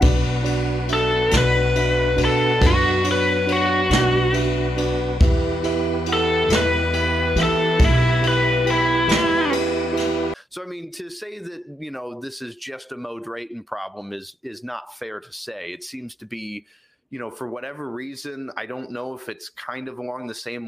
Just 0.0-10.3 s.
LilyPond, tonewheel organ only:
\new Staff \with { instrumentName = "Tonewheel organ" } { \time 12/8 \key b \minor \tempo 4. = 46 <b d' fis' b'>1. | <b e' g' b'>1. | }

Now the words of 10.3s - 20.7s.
So, I mean, to say that, you know, this is just a Mo Drayton problem is, is not fair to say. It seems to be, you know, for whatever reason, I don't know if it's kind of along the same